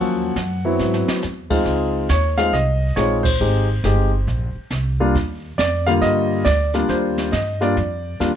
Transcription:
Already playing: D#2 F3 F#3 A#3 C#4 F#5
0.36 F#2, kick, snare, hi-hat pedal
0.65 F#3 B3 C4 E4
0.79 G#2, snare
0.94 snare
1.08 muted upright bass stroke, snare
1.22 E2, snare, hi-hat pedal
1.50 G#3 C4 D#4 F4, kick, crash
1.65 C#2, brush sweep, kick, snare
2.09 D#2 C#5, snare, hi-hat pedal
2.37 G#3 C4 D#4 F4 F5, snare
2.53 C2 D#5, brush sweep, kick, snare
2.96 A#1 G#3 C4 D#4 F4 C#5, kick, snare, hi-hat pedal
3.23 C5, kick, crash
3.40 G#1 G#3 C4 D#4 G4, brush sweep
3.84 G1 G#3 C4 D#4 G4, kick, snare, hi-hat pedal
4.27 A#1, brush sweep, kick, snare
4.55 muted upright bass stroke
4.70 C2, kick, snare, hi-hat pedal
5.00 G3 A#3 D4 F4
5.14 D#2, brush sweep, kick, snare
5.58 F2 D5, kick, snare, hi-hat pedal
5.87 D3 G3 A#3 F4 F5, snare
6.02 G2 D#5, brush sweep, kick, snare
6.45 D2 D5, kick, snare, hi-hat pedal
6.74 G3 A#3 D4 F4, snare
6.89 D#2 C5, brush sweep, kick, snare
7.18 snare
7.32 G2 D#5, kick, snare, hi-hat pedal
7.61 G3 A#3 D4 F4 D5, snare
7.77 F2, brush sweep, kick, snare
8.20 D#2 G3 A#3 D4 F4, snare, hi-hat pedal

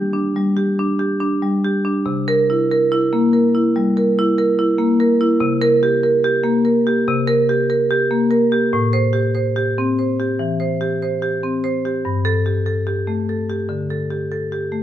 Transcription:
Already playing: D#3 G4
0.13 D4
0.36 G3
0.57 G4
0.79 D4
0.99 G4
1.20 D4
1.42 G3
1.65 G4
1.85 D4
2.06 C3
2.28 A#4
2.50 E4
2.71 A#4
2.92 E4
3.13 A#3
3.33 A#4
3.55 E4
3.76 G3
3.97 A#4
4.19 E4
4.38 A#4
4.59 E4
4.78 A#3
5.00 A#4
5.21 E4
5.40 C3
5.62 A#4
5.83 G4
6.03 A#4
6.24 G4
6.43 A#3
6.65 A#4
6.87 G4
7.08 C3
7.27 A#4
7.49 G4
7.70 A#4
7.91 G4
8.11 A#3
8.31 A#4
8.52 G4
8.73 A2
8.93 C5
9.13 G4
9.35 C5
9.56 G4
9.78 C4
9.99 C5
10.20 G4
10.39 E3
10.60 C5
10.81 G4
11.02 C5
11.22 G4
11.43 C4
11.64 C5
11.85 G4
12.05 G2
12.25 A4
12.46 G4
12.66 A4
12.87 G4
13.07 A3
13.29 A4
13.50 G4
13.69 D3
13.90 A4
14.11 G4
14.32 A4
14.52 G4
14.72 A3

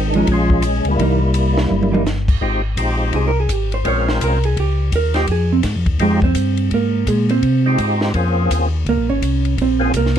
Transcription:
Already playing: G#1 D#3 G#3
0.10 D4, ride
0.15 F3 G#3 C#4 D#4
0.27 A#1, kick, ride
0.32 G#3 C#4 F4
0.50 kick
0.62 hi-hat pedal, ride
0.85 C#2 A#3, ride
0.89 G3 E4
0.99 C2 E3 A#3 D#4, kick, ride
1.34 hi-hat pedal, ride
1.58 snare
1.70 G1, high tom
1.83 high tom
1.92 E3 A#3 D#4, high tom
2.06 snare, hi-hat pedal
2.28 kick, crash
2.41 G#1 G#3 C4 D#4 F4 G4, kick
2.77 A#1 G#3 C4 D#4 F4 G4, kick, hi-hat pedal, ride
3.13 C2 G#4, kick, ride
3.28 A#4
3.40 G#4
3.49 G#1 G4, kick, hi-hat pedal, ride
3.72 C5, ride
3.85 A#1 G#3 C4 C#4 F4 A#4 C#5, kick, ride
4.09 C5, snare
4.21 C2 A#4, kick, hi-hat pedal, ride
4.44 G#4, ride
4.56 C#2 G4, kick, ride
4.92 D#2 A#4, kick, hi-hat pedal, ride
5.14 G#3 C4 D#4 F4 G4, snare, ride
5.27 F2, kick, ride
5.32 G#4
5.52 C4
5.63 G#2, kick, snare, hi-hat pedal, ride
5.76 F2
5.86 D#2, kick, ride
5.99 F2 G#3 C4 D#4 F4 G4 G#4, kick, ride
6.22 C4 C5, kick
6.35 G2, kick, hi-hat pedal, ride
6.57 ride
6.71 G#2 A#3 A#4, kick, ride
7.06 A#2 G#3 G#4, kick, hi-hat pedal, ride
7.29 C4 C5, ride
7.43 C3, kick, ride
7.66 G#3 C4 D#4 F4 G4
7.78 G#2, kick, hi-hat pedal, ride
8.01 snare
8.14 F2 A#3 C4 C#4 F4 G#4, kick, ride
8.50 D#2, kick, hi-hat pedal, ride
8.86 C#2 A#3 A#4, kick, ride
8.97 A#1
9.09 G#1 C#4 C#5
9.22 C2, kick, hi-hat pedal, ride
9.45 ride
9.58 A#1 C4, kick, ride
9.62 C5
9.80 A#3 C4 C#4 F4 G#4
9.94 C2 A#3 A#4, kick, hi-hat pedal, ride
10.06 snare
10.16 ride

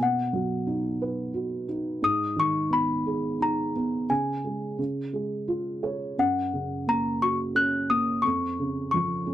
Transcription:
0.00 B2 F#5
0.33 F#3
0.67 D#4
1.02 B4
1.34 F#4
1.68 D#4
2.02 G#2 D#6
2.36 D#3 C#6
2.70 B3 B5
3.06 G#4
3.40 D#4 A#5
3.76 B3
4.09 C#3 G#5
4.44 G#3
4.78 C#3
5.13 G#3
5.48 F4
5.83 C#5
6.18 F#2 F#5
6.53 C#3
6.87 A#3 A#5
7.22 F#4 C#6
7.55 C#4 F#6
7.90 A#3 D#6
8.22 F2 C#6
8.59 C#3
8.91 F3 C#6
9.26 C#4

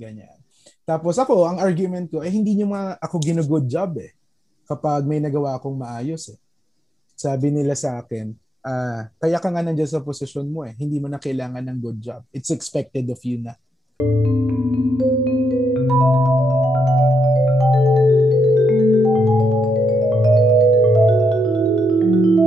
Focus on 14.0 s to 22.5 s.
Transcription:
14.00 A2
14.25 C4
14.49 B3
14.74 C4
15.00 C5
15.27 C4
15.51 B4
15.76 C3
15.90 B5
16.01 E5
16.14 B5
16.26 E5
16.38 D5
16.50 E5
16.63 F#5
16.75 C3
16.87 F#5
16.98 D5
17.11 F#5
17.24 D5
17.36 C5
17.47 C3
17.61 G5
17.73 A4
17.86 G5
17.96 A4
18.09 G4
18.20 A4
18.31 B4
18.44 A4
18.57 G4
18.69 A3
18.80 A4
18.93 G4
19.05 G5
19.15 A2
19.27 G#5
19.40 C#5
19.52 G#5
19.64 C#5
19.76 B4
19.89 C#5
20.02 D#5
20.12 A2
20.24 D#5
20.37 B4
20.49 D#5
20.61 B4
20.73 A4
20.84 A2
20.95 E5
21.09 F#4
21.20 E5
21.32 F#4
21.45 E4
21.55 F#4
21.66 G#4
21.78 F#4
21.90 E4
22.01 F#3
22.13 F#4
22.24 E4
22.37 E5

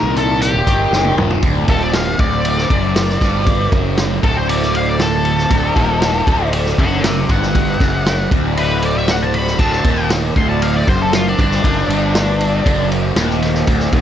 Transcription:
Already playing: D#2 A#2 D#3 A#4
0.03 C2
0.16 A4, closed hi-hat
0.41 G4, closed hi-hat
0.54 D#1
0.67 G1 D#2 A#2 D#3, kick, closed hi-hat
0.91 F#1 D#2 A#2 D#3, snare
1.05 high tom
1.16 D#1, mid tom
1.30 floor tom
1.42 D1 D2, kick, ride
1.68 D#1 D#2 A4, kick, ride
1.83 D5
1.93 F5, snare, ride
2.18 D1 D2 D5, kick, ride
2.45 ride
2.58 snare
2.69 F#1 F#2, kick, ride
2.96 snare, ride
3.09 snare
3.20 G1 G2, kick, snare, ride
3.47 kick, ride
3.71 F#1 F#2, kick, ride
3.98 snare, ride
4.22 D1 D2 A4, kick, ride
4.37 C5
4.49 D5, ride
4.62 snare
4.75 F5, ride
4.89 D5
5.00 A4, snare, ride
5.25 ride
5.38 snare
5.50 D1 D2, kick, ride
5.76 D#1 D#2, kick, ride
6.02 snare, ride
6.27 D1 D2, kick, ride
6.53 ride
6.66 snare
6.78 F#1 F#2 D5 F#5, kick, ride
7.04 C5 E5, snare, ride
7.29 G1 G2 F#5, kick, ride
7.42 snare
7.55 kick, ride
7.80 F#1 F#2, kick, snare, ride
8.06 snare, ride
8.31 D1 D2, kick, ride
8.57 B4, ride
8.82 D5, ride
8.97 E5
9.08 F#5, snare, ride
9.22 A5
9.34 B5, ride
9.47 snare
9.59 D1 D2 A5, kick, crash
9.72 snare
9.84 D#1 D#2, kick, ride
10.10 snare, ride
10.36 D1 D2 C6, kick, ride
10.49 A5
10.62 F5, ride
10.76 D5
10.87 F#1 F#2 C5, kick, ride
11.02 A4
11.13 F4, snare, ride
11.29 D4
11.38 G1 G2 D4, kick, ride
11.52 snare
11.63 F#1 F#2, kick, ride
11.88 G1 G2, ride
12.15 snare, ride
12.41 ride
12.65 F#1 F#2, kick, ride
12.92 ride
13.16 D#1 D#2, snare, ride
13.30 snare
13.42 snare, ride
13.54 snare
13.67 D1 D2, kick, ride
13.80 snare
13.92 D#1 D#2, kick, ride

